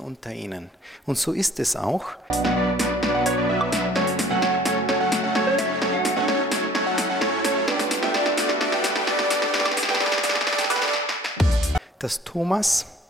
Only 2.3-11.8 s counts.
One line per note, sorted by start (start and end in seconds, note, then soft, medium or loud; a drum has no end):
2.30 2.42 B1 loud
2.30 2.42 B2 medium
2.30 7.64 F#3 medium
2.30 2.42 B3 medium
2.30 3.92 B3 medium
2.30 2.42 D4 medium
2.30 3.92 D4 medium
2.30 2.42 F#4 medium
2.30 2.42 D5 medium
2.30 open hi-hat loud
2.30 riser medium
2.44 2.54 B1 loud
2.44 2.53 B2 medium
2.44 2.53 F#3 medium
2.44 2.53 B3 medium
2.44 2.53 D4 medium
2.44 2.53 F#4 medium
2.44 2.53 B4 medium
2.44 2.53 D5 loud
2.44 2.53 F#5 loud
2.44 snare medium
2.56 2.77 B1 loud
2.56 2.70 F#3 medium
2.56 2.70 B3 medium
2.56 2.70 D4 medium
2.56 2.70 B4 medium
2.56 2.70 D5 medium
2.56 2.70 D5 loud
2.79 3.00 B1 loud
2.79 2.93 F#3 medium
2.79 2.93 B3 medium
2.79 2.93 D4 medium
2.79 2.93 B4 medium
2.79 2.93 D5 medium
2.79 snare medium
2.79 open hi-hat loud
3.03 3.12 B1 loud
3.03 3.13 F#3 medium
3.03 3.13 B3 medium
3.03 3.13 D4 medium
3.03 3.13 B4 medium
3.03 3.13 D5 medium
3.03 snare medium
3.14 3.24 B1 medium
3.14 3.24 F#3 medium
3.14 3.24 B3 medium
3.14 3.24 D4 medium
3.14 3.24 B4 medium
3.14 3.24 F#5 medium
3.26 3.35 B1 medium
3.26 3.35 F#3 loud
3.26 3.35 B3 medium
3.26 3.35 D4 medium
3.26 3.35 B4 medium
3.26 3.35 C#5 loud
3.26 open hi-hat loud
3.38 3.47 B1 medium
3.38 3.47 F#3 medium
3.38 3.47 B3 medium
3.38 3.47 D4 medium
3.38 3.47 B4 medium
3.38 3.47 D5 loud
3.49 3.70 B1 loud
3.49 3.69 F#3 medium
3.49 3.69 B3 medium
3.49 3.69 D4 medium
3.49 3.69 B4 medium
3.49 3.69 E5 loud
3.61 high woodblock medium
3.72 3.93 B1 loud
3.72 3.86 F#3 medium
3.72 3.86 B3 medium
3.72 3.86 D4 medium
3.72 3.86 B4 medium
3.72 3.86 E5 medium
3.72 snare medium
3.72 open hi-hat loud
3.95 4.28 F#1 medium
3.95 4.09 F#3 medium
3.95 4.28 A3 medium
3.95 10.89 A3 medium
3.95 4.09 A3 medium
3.95 4.28 C#4 medium
3.95 7.64 C#4 medium
3.95 4.09 C#4 medium
3.95 4.28 F#4 medium
3.95 4.09 A4 medium
3.95 4.09 C#5 medium
3.95 4.09 C#5 loud
3.95 4.28 C#5 loud
3.95 snare medium
4.07 open hi-hat medium
4.19 snare medium
4.19 open hi-hat loud
4.29 4.40 F#1 loud
4.29 4.39 F#3 medium
4.29 5.78 A3 loud
4.29 4.39 A3 medium
4.29 5.79 C#4 medium
4.29 4.39 C#4 medium
4.29 5.79 F#4 medium
4.29 4.39 A4 medium
4.29 4.39 F#5 loud
4.29 5.80 F#5 loud
4.42 4.63 F#1 loud
4.42 4.56 F#3 medium
4.42 4.56 A3 medium
4.42 4.56 C#4 medium
4.42 4.56 A4 medium
4.42 4.56 C#5 medium
4.42 4.56 C#5 loud
4.42 snare medium
4.65 4.86 F#1 loud
4.65 4.79 F#3 medium
4.65 4.79 A3 medium
4.65 4.79 C#4 medium
4.65 4.79 A4 medium
4.65 4.79 C#5 medium
4.65 snare medium
4.65 open hi-hat loud
4.89 4.98 F#1 loud
4.89 4.99 F#3 medium
4.89 4.99 A3 medium
4.89 4.99 C#4 medium
4.89 4.99 A4 medium
4.89 4.99 C#5 medium
4.89 snare medium
5.00 5.21 F#1 loud
5.00 5.20 F#3 medium
5.00 5.20 A3 medium
5.00 5.20 C#4 medium
5.00 5.20 A4 medium
5.00 5.20 F#5 medium
5.12 snare medium
5.12 open hi-hat loud
5.24 5.33 F#1 loud
5.24 5.33 F#3 medium
5.24 5.33 A3 medium
5.24 5.33 C#4 medium
5.24 5.33 A4 medium
5.24 5.33 F#5 medium
5.35 5.56 F#1 loud
5.35 5.55 F#3 medium
5.35 5.55 A3 medium
5.35 5.55 C#4 medium
5.35 5.55 A4 medium
5.35 5.55 C#5 medium
5.35 5.55 C#5 loud
5.35 snare medium
5.47 5.56 C#5 medium
5.58 5.79 F#1 loud
5.58 5.79 F#3 medium
5.58 5.79 A3 medium
5.58 5.79 C#4 medium
5.58 5.79 A4 medium
5.58 5.79 C#5 medium
5.58 5.79 C#5 loud
5.58 5.70 E5 medium
5.58 snare medium
5.58 open hi-hat loud
5.81 6.14 F#1 medium
5.81 5.95 F#3 medium
5.81 6.14 A3 medium
5.81 5.95 A3 medium
5.81 6.14 C#4 medium
5.81 5.95 C#4 medium
5.81 6.14 F#4 medium
5.81 5.95 A4 medium
5.81 5.95 C#5 medium
5.81 5.95 C#5 loud
5.81 6.14 C#5 loud
5.81 snare medium
5.93 6.28 F#5 medium
6.05 snare medium
6.05 open hi-hat loud
6.16 6.26 F#1 loud
6.16 6.25 F#3 medium
6.16 6.25 A3 medium
6.16 6.25 C#4 medium
6.16 6.25 F#4 medium
6.16 6.25 A4 medium
6.16 6.25 C#5 loud
6.16 6.25 F#5 loud
6.28 6.49 F#1 loud
6.28 6.42 F#3 medium
6.28 6.42 A3 medium
6.28 6.42 C#4 medium
6.28 6.42 A4 medium
6.28 6.42 C#5 loud
6.28 snare medium
6.51 6.72 F#1 loud
6.51 6.65 F#3 medium
6.51 6.65 A3 medium
6.51 6.65 C#4 medium
6.51 6.65 A4 medium
6.51 6.65 C#5 medium
6.51 snare medium
6.51 open hi-hat loud
6.75 6.84 F#1 loud
6.75 6.85 F#3 medium
6.75 6.85 A3 medium
6.75 6.85 C#4 medium
6.75 6.85 A4 medium
6.75 6.85 C#5 medium
6.75 snare medium
6.86 7.07 F#1 medium
6.86 7.06 F#3 medium
6.86 7.06 A3 medium
6.86 7.06 C#4 medium
6.86 7.06 A4 medium
6.86 7.06 F#5 medium
6.98 snare medium
6.98 open hi-hat loud
7.10 7.19 F#1 medium
7.10 7.20 F#3 medium
7.10 7.20 A3 medium
7.10 7.20 C#4 medium
7.10 7.20 A4 medium
7.10 7.20 F#5 medium
7.21 7.42 F#2 medium
7.21 7.41 F#3 medium
7.21 7.41 A3 medium
7.21 7.41 C#4 medium
7.21 7.41 A4 medium
7.21 7.41 C#5 loud
7.21 7.41 C#5 medium
7.21 snare medium
7.44 7.65 F#2 loud
7.44 7.65 F#3 medium
7.44 7.65 A3 medium
7.44 7.65 C#4 medium
7.44 7.65 A4 medium
7.44 7.65 C#5 medium
7.44 snare medium
7.44 open hi-hat loud
7.67 8.00 G1 loud
7.67 8.00 G2 medium
7.67 10.90 G3 medium
7.67 7.81 G3 medium
7.67 8.00 A3 medium
7.67 7.81 B3 medium
7.67 10.90 B3 medium
7.67 7.81 D4 medium
7.67 8.00 D4 medium
7.67 8.00 G4 medium
7.67 7.81 A4 medium
7.67 8.00 B4 loud
7.67 7.81 D5 loud
7.67 7.81 D5 medium
7.67 snare medium
7.79 snare medium
7.79 open hi-hat medium
7.91 snare medium
7.91 open hi-hat loud
8.01 8.12 G1 loud
8.01 9.50 G2 loud
8.01 8.11 G3 medium
8.01 9.51 A3 medium
8.01 8.12 B3 medium
8.01 8.12 D4 medium
8.01 9.51 D4 medium
8.01 9.51 G4 medium
8.01 8.11 A4 medium
8.01 9.52 E5 loud
8.01 8.12 G5 loud
8.01 snare medium
8.14 8.35 G1 loud
8.14 8.28 G3 medium
8.14 8.28 B3 medium
8.14 8.28 D4 medium
8.14 8.28 A4 medium
8.14 8.28 D5 medium
8.14 8.28 D5 loud
8.14 snare medium
8.26 snare medium
8.37 8.58 G1 loud
8.37 8.51 G3 medium
8.37 8.51 B3 medium
8.37 8.51 D4 medium
8.37 8.51 A4 medium
8.37 8.51 D5 medium
8.37 snare medium
8.37 open hi-hat loud
8.49 snare medium
8.61 8.70 G1 loud
8.61 8.71 G3 medium
8.61 8.71 B3 medium
8.61 8.71 D4 medium
8.61 8.71 A4 medium
8.61 8.71 D5 medium
8.61 snare medium
8.72 8.93 G1 loud
8.72 8.92 G3 medium
8.72 8.92 B3 medium
8.72 8.92 D4 medium
8.72 8.92 A4 medium
8.72 8.92 G5 medium
8.72 snare medium
8.84 snare loud
8.84 open hi-hat loud
8.96 9.05 G1 loud
8.96 9.06 G3 medium
8.96 9.06 B3 medium
8.96 9.06 D4 medium
8.96 9.06 A4 medium
8.96 9.06 G5 medium
8.96 snare medium
9.07 9.28 G1 medium
9.07 9.27 G3 medium
9.07 9.27 B3 medium
9.07 9.27 D4 medium
9.07 9.27 A4 medium
9.07 9.27 D5 loud
9.07 snare loud
9.19 snare medium
9.30 9.51 G1 loud
9.30 9.51 G3 medium
9.30 9.51 B3 medium
9.30 9.51 D4 medium
9.30 9.51 A4 medium
9.30 9.51 D5 medium
9.30 snare loud
9.30 open hi-hat loud
9.42 snare medium
9.53 9.86 G1 loud
9.53 9.86 G2 medium
9.53 9.67 G3 medium
9.53 9.86 A3 medium
9.53 9.67 B3 medium
9.53 9.67 D4 medium
9.53 9.86 D4 medium
9.53 9.86 G4 medium
9.53 9.67 A4 medium
9.53 9.86 B4 loud
9.53 9.67 D5 loud
9.53 snare loud
9.60 snare medium
9.65 snare medium
9.65 high woodblock medium
9.71 snare medium
9.77 snare loud
9.77 open hi-hat loud
9.83 snare medium
9.88 9.98 G1 loud
9.88 9.97 G2 loud
9.88 9.98 G3 medium
9.88 9.97 A3 medium
9.88 9.98 B3 medium
9.88 9.98 D4 medium
9.88 9.97 D4 medium
9.88 9.97 G4 medium
9.88 9.98 A4 medium
9.88 9.97 B4 loud
9.88 9.98 G5 loud
9.88 snare loud
9.94 snare medium
10.00 10.21 G1 loud
10.00 10.14 G3 medium
10.00 10.14 B3 medium
10.00 10.14 D4 medium
10.00 10.14 A4 medium
10.00 10.14 D5 loud
10.00 snare loud
10.06 snare medium
10.12 snare loud
10.18 snare medium
10.24 10.45 G1 loud
10.24 10.37 G3 medium
10.24 10.37 B3 medium
10.24 10.37 D4 medium
10.24 10.37 A4 medium
10.24 10.37 D5 medium
10.24 snare loud
10.24 open hi-hat loud
10.29 snare loud
10.35 snare medium
10.41 snare medium
10.47 10.56 G1 loud
10.47 10.57 G3 medium
10.47 10.57 B3 medium
10.47 10.57 D4 medium
10.47 10.57 A4 medium
10.47 10.57 D5 medium
10.47 snare loud
10.53 snare medium
10.58 10.68 G1 loud
10.58 10.68 G3 medium
10.58 10.68 B3 medium
10.58 10.68 D4 medium
10.58 10.68 A4 medium
10.58 10.68 G5 medium
10.58 snare medium
10.58 open hi-hat medium
10.64 snare medium
10.69 10.79 G1 loud
10.69 10.93 G2 medium
10.69 10.79 G3 loud
10.69 10.93 A3 medium
10.69 10.79 B3 medium
10.69 10.79 D4 loud
10.69 10.93 D4 medium
10.69 10.94 G4 medium
10.69 10.79 A4 medium
10.69 10.79 B4 loud
10.69 10.94 D5 loud
10.69 snare loud
10.69 open hi-hat loud
10.69 high woodblock medium
10.76 snare loud
10.82 10.91 G1 medium
10.82 10.92 G3 medium
10.82 10.92 B3 medium
10.82 10.92 D4 medium
10.82 10.92 A4 medium
10.82 10.92 D5 loud
10.82 snare loud
10.88 snare loud
10.93 snare medium
11.09 snare medium
11.24 snare medium
11.40 11.72 D2 loud
11.40 11.53 E3 medium
11.40 11.53 A3 medium
11.40 11.53 D4 medium
11.40 11.53 A4 medium
11.40 11.53 D5 loud
11.40 kick loud
11.40 crash loud
11.40 sub drop medium
11.51 open hi-hat medium
11.63 open hi-hat loud
11.75 11.78 D2 loud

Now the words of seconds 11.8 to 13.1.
dass Thomas